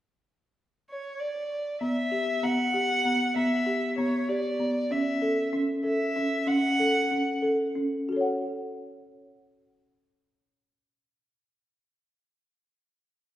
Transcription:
0.90 violin C#5
1.20 violin D5
1.81 marimba B3, violin E5
2.12 marimba G4
2.43 marimba B3, violin F#5
2.74 marimba G4
3.05 marimba B3
3.36 marimba B3, violin E5
3.66 marimba G4
3.98 marimba B3, violin C#5
4.29 marimba G4, violin D5
4.60 marimba B3
4.91 marimba C#4, violin E5
5.22 marimba A4
5.53 marimba C#4
5.84 marimba A4, violin E5
6.16 marimba C#4
6.47 marimba C#4, violin F#5
6.79 marimba A4
7.11 marimba C#4
7.42 marimba A4
7.75 marimba C#4
8.09 marimba F#4 A4
8.16 marimba C#5
8.21 marimba F#5

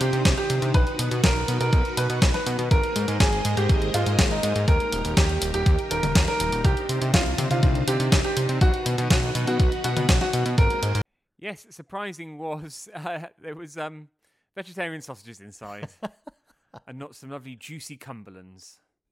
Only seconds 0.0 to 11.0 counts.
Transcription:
Already playing: string machine D4 D#4 C5
0.01 analog synth bass C3, grand piano G4, closed hi-hat
0.13 analog synth bass C3, closed hi-hat
0.25 analog synth bass C2, kick, snare, closed hi-hat
0.37 grand piano G4, closed hi-hat
0.50 analog synth bass C3, closed hi-hat
0.62 analog synth bass C3, closed hi-hat
0.74 analog synth bass B1, string machine F#4 B4, grand piano B4, kick, closed hi-hat
0.87 closed hi-hat
0.99 analog synth bass B2, closed hi-hat
1.11 analog synth bass B2, closed hi-hat
1.23 analog synth bass B1, grand piano A#4, kick, snare, closed hi-hat
1.36 closed hi-hat
1.48 analog synth bass B2, closed hi-hat
1.60 analog synth bass B2, grand piano A#4, closed hi-hat
1.73 analog synth bass B1, kick, closed hi-hat
1.85 closed hi-hat
1.97 analog synth bass B2, grand piano B4, closed hi-hat
2.10 analog synth bass B2, closed hi-hat
2.22 analog synth bass B1, kick, snare, closed hi-hat
2.34 grand piano B4, snare, closed hi-hat
2.46 analog synth bass B2, closed hi-hat
2.59 analog synth bass B2, closed hi-hat
2.71 analog synth bass G#1, string machine G#3 G#4 A#4 C5 D#5, grand piano A#4, kick, closed hi-hat
2.83 closed hi-hat
2.96 analog synth bass G#2, closed hi-hat
3.08 analog synth bass G#2, closed hi-hat
3.20 analog synth bass G#1, grand piano G#4, kick, snare, closed hi-hat
3.33 closed hi-hat
3.45 analog synth bass G#2, closed hi-hat
3.57 analog synth bass G#2, grand piano G4, closed hi-hat
3.69 analog synth bass G#1, kick, closed hi-hat
3.82 closed hi-hat
3.94 analog synth bass G#2, grand piano F4, closed hi-hat
4.06 analog synth bass G#2, closed hi-hat
4.19 analog synth bass G#1, kick, snare, closed hi-hat
4.31 grand piano D#4, closed hi-hat
4.43 analog synth bass G#2, closed hi-hat
4.56 analog synth bass G#2, closed hi-hat
4.68 analog synth bass D#2, string machine D#4 G4, grand piano A#4, kick, closed hi-hat
4.80 closed hi-hat
4.92 analog synth bass D#1, closed hi-hat
5.05 analog synth bass D#1, closed hi-hat
5.17 analog synth bass D#2, grand piano G4, kick, snare, closed hi-hat
5.29 closed hi-hat
5.42 analog synth bass D#1, closed hi-hat
5.54 analog synth bass D#1, grand piano G4, closed hi-hat
5.66 analog synth bass D#2, kick, closed hi-hat
5.79 closed hi-hat
5.91 analog synth bass D#1, grand piano A#4, closed hi-hat
6.03 analog synth bass D#1, closed hi-hat, high tom
6.15 analog synth bass D#2, kick, snare, closed hi-hat
6.28 grand piano A#4, snare, closed hi-hat
6.40 analog synth bass D#1, closed hi-hat
6.52 analog synth bass D#1, closed hi-hat
6.65 analog synth bass C2, string machine D4 C5, grand piano G4, kick, closed hi-hat
6.77 closed hi-hat
6.89 analog synth bass C3, closed hi-hat
7.01 analog synth bass C3, closed hi-hat
7.14 analog synth bass C2, grand piano F4, kick, snare, closed hi-hat
7.26 closed hi-hat
7.38 analog synth bass C3, closed hi-hat, high tom
7.51 analog synth bass C3, grand piano F4, closed hi-hat
7.63 analog synth bass C2, kick, closed hi-hat, high tom
7.75 closed hi-hat
7.87 analog synth bass C3, grand piano G4, closed hi-hat
8.00 analog synth bass C3, closed hi-hat
8.12 analog synth bass C2, kick, snare, closed hi-hat
8.24 grand piano G4, closed hi-hat
8.37 analog synth bass C3, closed hi-hat
8.49 analog synth bass C3, closed hi-hat
8.61 analog synth bass B1, string machine F#4 B4, grand piano F#4, kick, closed hi-hat
8.74 closed hi-hat
8.86 analog synth bass B2, closed hi-hat
8.98 analog synth bass B2, closed hi-hat
9.10 analog synth bass B1, grand piano F#4, kick, snare, closed hi-hat
9.23 closed hi-hat
9.35 analog synth bass B2, closed hi-hat
9.47 analog synth bass B2, grand piano F#4, closed hi-hat
9.60 analog synth bass B1, kick, closed hi-hat
9.72 closed hi-hat
9.84 analog synth bass B2, grand piano F#4, closed hi-hat
9.97 analog synth bass B2, closed hi-hat, high tom
10.09 analog synth bass B1, kick, snare, closed hi-hat
10.21 grand piano F#4, snare, closed hi-hat
10.33 analog synth bass B2, closed hi-hat
10.46 analog synth bass B2, closed hi-hat
10.58 analog synth bass G#1, string machine G#3 G#4 A#4 C5 D#5, grand piano A#4, kick, closed hi-hat
10.70 closed hi-hat
10.83 analog synth bass G#2, closed hi-hat
10.95 analog synth bass G#2, closed hi-hat

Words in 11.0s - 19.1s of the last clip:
Yes, surprising was uh, there was um, vegetarian sausages inside, and not some lovely juicy cumberlands.